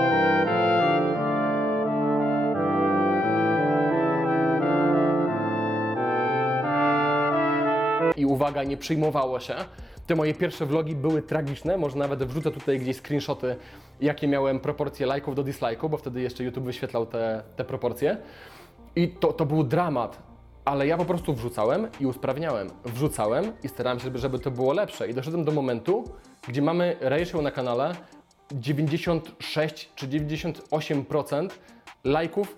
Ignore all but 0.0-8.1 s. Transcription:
Already playing: bass trombone C3, trombone E3, flugelhorn C5, trumpet G5
0.11 bass trombone G2, flugelhorn A#4
0.46 bass trombone A2, trombone F3, flugelhorn A4, trumpet F5
0.81 bass trombone D3, flugelhorn G4
1.15 bass trombone D3, trombone A3, flugelhorn F4, trumpet D5
1.85 bass trombone D3, flugelhorn A4, trumpet E5
2.20 trumpet F5
2.54 bass trombone G2, trombone E3, flugelhorn G4, trumpet G5
2.89 trombone F3
3.23 bass trombone A2, trombone E3, flugelhorn E4
3.57 bass trombone D3
3.91 trombone C#3, bass trombone E3, trumpet A5
4.25 trumpet G5
4.60 bass trombone D3, trombone F3, flugelhorn D4, trumpet F5
4.94 trumpet E5
5.28 bass trombone A2, flugelhorn C4, trumpet A5
5.96 bass trombone B2, flugelhorn A4, trumpet G5
6.30 bass trombone C3
6.63 bass trombone D3, flugelhorn D4, trumpet F5
7.32 flugelhorn E4, trumpet E5
7.65 flugelhorn A4
8.00 bass trombone E3, flugelhorn B4, trumpet E5

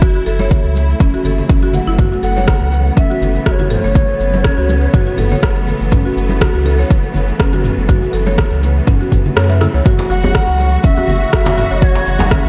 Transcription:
Already playing: sub bass F#1, string section C#3 E3 F#3 A3 E4
0.02 marimba F#4, kick, muted conga, high conga, cabasa
0.15 marimba F#4, cabasa
0.26 sub bass F#1, marimba A4, cabasa
0.39 marimba C#5, muted conga, high conga, cabasa
0.51 kick, low conga, cabasa
0.65 sub bass C#2, cabasa
0.75 muted conga, high conga, cabasa
0.90 cabasa
1.00 sub bass E1, marimba C#4, kick, high conga, cabasa
1.14 marimba F#4, muted conga, cabasa
1.25 sub bass F#1, marimba A4, low conga, cabasa
1.38 low conga, cabasa
1.49 sub bass F#1, marimba C#4, kick, cabasa
1.62 marimba F#4, muted conga, cabasa
1.73 marimba F#5, low conga, cabasa
1.87 sub bass F#1, marimba E4, cabasa
1.98 string section B3, marimba F#4, kick, mid tom, muted conga, cabasa
2.12 marimba F#4, cabasa
2.23 sub bass F#1, marimba A4, bansuri F#5, cabasa
2.37 marimba C#5, muted conga, high conga, cabasa
2.47 kick, cross-stick, low conga, cabasa
2.61 sub bass C#2, cabasa
2.72 muted conga, high conga, cabasa
2.87 cabasa
2.97 sub bass F#1, marimba C#4, bansuri E5, kick, cabasa
3.10 marimba F#4, muted conga, cabasa
3.21 sub bass F#1, low conga, cabasa
3.36 cabasa
3.46 sub bass F#1, marimba F#4, bansuri E5, kick, cross-stick, cabasa
3.51 bansuri C#5
3.59 marimba F#4, muted conga, low conga, cabasa
3.70 marimba A4, bansuri C#5, mid tom, cabasa
3.84 sub bass F#1, marimba C#5, cabasa
3.95 kick, muted conga, high conga, cabasa
4.09 cabasa
4.20 sub bass F#1, cabasa
4.34 muted conga, high conga, cabasa
4.44 marimba C#4, kick, cross-stick, low conga, cabasa
4.58 sub bass C#2, marimba F#4, cabasa
4.69 muted conga, high conga, cabasa
4.83 cabasa
4.94 sub bass F#1, marimba F#4, kick, mid tom, high conga, cabasa
5.07 marimba F#4, muted conga, cabasa
5.17 sub bass F#1, marimba A4, mid tom, low conga, cabasa
5.32 marimba C#5, low conga, cabasa
5.43 sub bass F#1, kick, cross-stick, cabasa
5.56 muted conga, cabasa
5.67 low conga, cabasa
5.81 sub bass F#1, cabasa
5.91 marimba C#4, kick, mid tom, muted conga, cabasa
6.05 marimba F#4, cabasa
6.17 sub bass F#1, cabasa
6.29 muted conga, high conga, cabasa
6.41 marimba F#4, kick, cross-stick, low conga, cabasa
6.55 sub bass C#2, marimba F#4, cabasa
6.66 marimba A4, muted conga, high conga, cabasa
6.79 marimba C#5, cabasa
6.90 sub bass F#1, kick, cabasa
7.03 muted conga, cabasa
7.14 sub bass F#1, low conga, cabasa
7.29 cabasa
7.40 sub bass F#1, marimba C#4, kick, cross-stick, cabasa
7.53 marimba F#4, muted conga, low conga, cabasa
7.64 mid tom, cabasa
7.78 sub bass F#1, cabasa
7.89 marimba F#4, kick, mid tom, muted conga, high conga, cabasa
8.02 marimba F#4, cabasa
8.13 sub bass F#1, marimba A4, cabasa
8.27 marimba C#5, muted conga, high conga, cabasa
8.38 kick, cross-stick, low conga, cabasa
8.51 sub bass C#2, cabasa
8.63 muted conga, high conga, cabasa
8.77 cabasa
8.87 sub bass F#1, marimba C#4, kick, mid tom, high conga, cabasa
9.01 marimba F#4, muted conga, cabasa
9.12 sub bass F#1, kick, mid tom, low conga, cabasa
9.26 low conga, cabasa
9.36 sub bass F#2, marimba C#5, cross-stick, cabasa
9.50 marimba E5, muted conga, cabasa
9.61 marimba E4, cross-stick, low conga, cabasa
9.74 sub bass C#2, marimba C#5, high conga, cabasa
9.85 marimba F#4, string section F#4, kick, mid tom, muted conga, cabasa
9.99 marimba F#4, djembe slap, cabasa
10.10 sub bass F#1, marimba F#4, bansuri F#5, cabasa
10.23 marimba C#5, muted conga, high conga, djembe tone, cabasa
10.35 kick, cross-stick, low conga, cabasa
10.48 sub bass C#2, cabasa
10.59 muted conga, high conga, cabasa
10.73 cabasa
10.84 sub bass F#1, marimba C#4, bansuri E5, kick, cabasa
10.97 marimba F#4, muted conga, djembe tone, cabasa
11.07 sub bass F#1, djembe tone, low conga, cabasa
11.22 cabasa
11.33 sub bass F#1, marimba F#4, bansuri E5, kick, cross-stick, cabasa
11.46 marimba F#4, djembe slap, muted conga, djembe tone, low conga, cabasa
11.58 marimba F#4, mid tom, cabasa
11.71 sub bass F#1, marimba C#5, cabasa
11.81 bansuri C#5, kick, muted conga, high conga, cabasa
11.95 djembe slap, cabasa
12.07 sub bass F#1, cabasa
12.19 bansuri F#5, muted conga, djembe slap, djembe tone, high conga, cabasa
12.25 bansuri E5
12.31 marimba C#4, kick, cross-stick, low conga, cabasa
12.45 sub bass C#2, marimba F#4, cabasa

